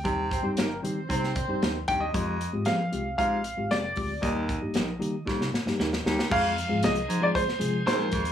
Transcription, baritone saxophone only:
\new Staff \with { instrumentName = "Baritone saxophone" } { \clef bass \time 4/4 \key f \dorian \tempo 4 = 115 c8. r4 r16 c8 r4 g,8 | f,8. r4 r16 aes,8 r4. | ees,8. r4 r16 f,8 r4 ees,8 | f,8 r4 aes,8 r4 ees,8 f,8 | }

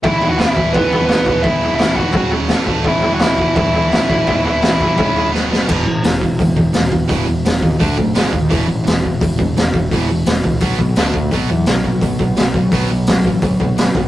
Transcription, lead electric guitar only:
\new Staff \with { instrumentName = "Lead electric guitar" } { \time 4/4 \key e \major \tempo 4 = 170 <e' e''>8. <fis' fis''>16 <e' e''>4 <b b'>4 <b b'>4 | <e' e''>4 <e' e''>8 <fis' fis''>4 r4. | <e' e''>8. <fis' fis''>16 <e' e''>4 <e' e''>2~ | <e' e''>2. r4 |
r1 | r1 | r1 | r1 |
r1 | r1 | }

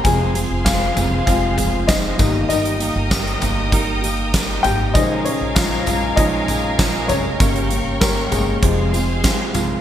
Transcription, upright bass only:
\new Staff \with { instrumentName = "Upright bass" } { \clef bass \time 4/4 \key f \minor \tempo 4 = 98 f,,8. f,,8. f,,8 f,,4. g,,8 | g,,8. g,,8. g,,2 aes,,8 | bes,,8. bes,,8. bes,,8 bes,,4. f,,8 | g,,8. g,,8. g,,8 f,,4 r8 c,8 | }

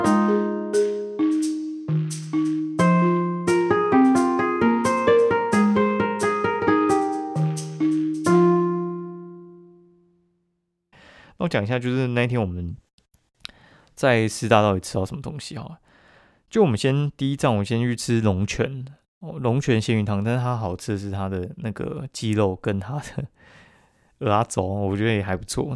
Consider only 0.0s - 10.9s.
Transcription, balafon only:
\new Staff \with { instrumentName = "Balafon" } { \time 12/8 \key aes \major \tempo 4. = 88 << { r8 aes'4. r1 | r8 f'4. r1 | r8 aes'4. r1 | <f f' f''>1. | } \\ { aes4 r8 aes'4 ees'8 r4 ees4 ees'4 | f4 r8 f'4 c'8 r4 bes4 bes'4 | aes4 r8 aes'4 ees'8 r4 ees4 ees'4 | r1. | } >> }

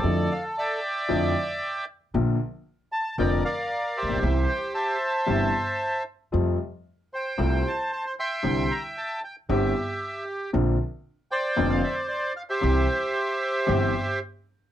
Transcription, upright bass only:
\new Staff \with { instrumentName = "Upright bass" } { \clef bass \time 4/4 \key c \mixolydian \tempo 4 = 114 f,16. r4. r32 f,16. r4. r32 | bes,,16. r4. r32 f,,16. r4 r16 a,,32 bes,,32 b,,32 | c,16. r4. r32 g,,16. r4. r32 | f,16. r4. r32 c,16. r4. r32 |
c,16. r4. r32 g,,16. r4. r32 | bes,,16. r4. r32 f,,16. r4. r32 | c,16. r4. r32 g,,16. r4. r32 | }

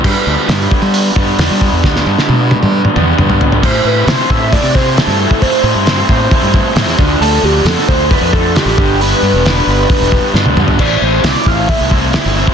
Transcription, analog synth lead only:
\new Staff \with { instrumentName = "Analog synth lead" } { \time 4/4 \key a \minor \tempo 4 = 134 r1 | r1 | c''8 b'8 c''8 e''8 d''8 c''8 a'4 | c''4 c''2 r4 |
a'8 g'8 a'8 c''8 b'8 a'8 g'4 | b'4 b'2 r4 | d''8 c''8 d''8 f''8 e''8 r4. | }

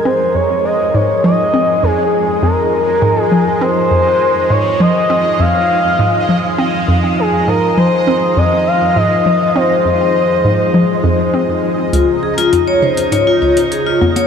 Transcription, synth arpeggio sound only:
\new Staff \with { instrumentName = "Synth arpeggio sound" } { \clef bass \time 4/4 \key f \minor \tempo 4 = 101 c'8 f,8 r8 aes,8 f8 c'8 f,8 r8 | f,8 r8 aes,8 f8 c'8 f,8 r8 aes,8 | f8 c'8 f,8 r8 aes,8 f8 c'8 f,8 | r8 aes,8 f8 c'8 f,8 r8 aes,8 f8 |
c'8 f,8 r8 aes,8 f8 f,8 c'8 r8 | des,8 r8 f,8 des8 aes,8 des,8 r8 f,8 | }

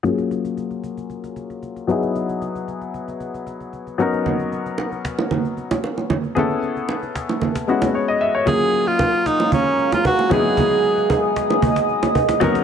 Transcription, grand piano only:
\new Staff \with { instrumentName = "Grand piano" } { \time 4/4 \key fis \major \tempo 4 = 114 << { r1 | r1 | r1 | r2. cis''16 dis''16 e''16 cis''16~ |
cis''16 r2. r8. | r1 | } \\ { <fis ais cis' eis' gis'>2.~ <fis ais cis' eis' gis'>8 <fis b dis' e' gis'>8~ | <fis b dis' e' gis'>2.~ <fis b dis' e' gis'>8 <fis b cis' dis' ais'>8~ | <fis b cis' dis' ais'>2.~ <fis b cis' dis' ais'>8 r8 | <b cis' e' gis' a'>2~ <b cis' e' gis' a'>8 <gis b cis' e' fis'>4. |
<fis ais cis' eis' gis'>2.~ <fis ais cis' eis' gis'>8 <fis b dis' e' gis'>8~ | <fis b dis' e' gis'>2.~ <fis b dis' e' gis'>8 <fis b cis' dis' ais'>8 | } >> }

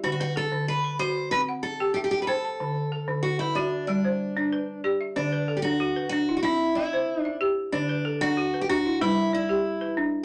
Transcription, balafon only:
\new Staff \with { instrumentName = "Balafon" } { \time 4/4 \key d \mixolydian \tempo 4 = 94 << { <d'' e''>16 b'16 a'8. b''8. r16 fis''8 g''16 e''8 g''16 a''16~ | a''16 r16 a'8. b'8. r16 c''8 d''16 b'8 d''16 e''16~ | e''16 b'16 a'8 fis'16 b'8 e'16 e''8 g''8. e''8. | r16 b'16 a'8 fis'16 b'8 e'16 b'8 d''8. b'8. | } \\ { d8 r16 d8 r16 fis'8 c'8 r16 g'8 r16 c''8 | d8 r16 d8 r16 fis'8 g8 r16 d'8 r16 g'8 | d8 r16 d'8 r16 d'8 c'8 r16 c''8 r16 g'8 | d8 r16 d'8 r16 d'8 g8 r16 g'8 r16 d'8 | } >> }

